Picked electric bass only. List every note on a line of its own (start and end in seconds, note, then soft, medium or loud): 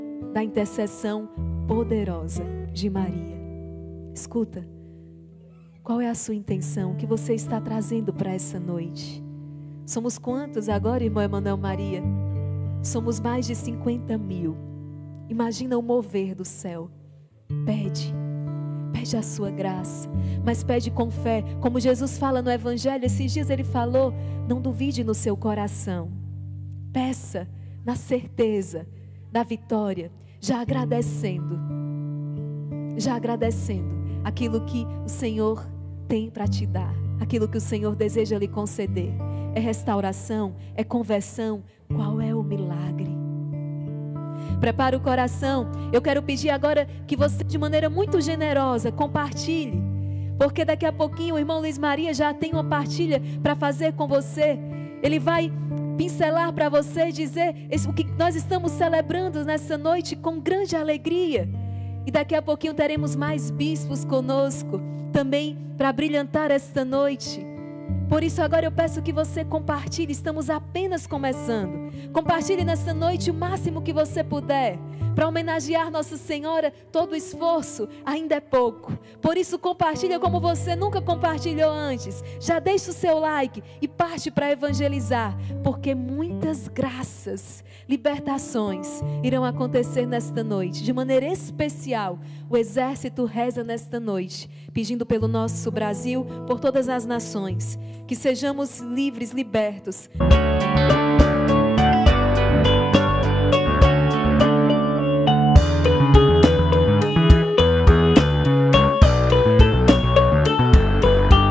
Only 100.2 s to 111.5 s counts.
100.20 100.31 C#2 medium
100.31 100.56 D2 loud
100.75 100.91 D2 medium
100.90 101.15 D3 medium
101.19 101.31 D2 loud
101.34 101.59 D2 medium
101.78 101.90 D2 loud
102.07 102.51 G1 medium
102.49 102.62 D2 medium
102.64 102.77 G1 medium
102.93 103.06 G2 medium
103.08 103.21 G1 medium
103.23 103.48 G1 medium
103.67 103.80 D2 medium
103.81 104.06 D2 loud
104.25 104.41 D2 medium
104.39 104.64 D3 medium
105.55 105.93 E2 loud
106.00 106.25 C#3 medium
106.29 106.53 E2 medium
106.58 106.83 E2 medium
106.88 106.99 G#2 medium
107.16 107.40 E3 medium
107.59 107.83 E2 medium
107.87 108.12 E2 loud
108.17 108.41 D2 loud
108.46 108.75 C#3 medium
108.74 108.86 C#2 medium
109.02 109.39 B1 loud
109.46 109.70 A2 medium
109.73 109.98 B1 medium
110.03 110.27 B1 medium
110.32 110.44 D2 medium
110.59 110.72 B2 medium
110.73 110.98 G1 loud
111.03 111.28 G1 medium
111.31 111.51 G1 loud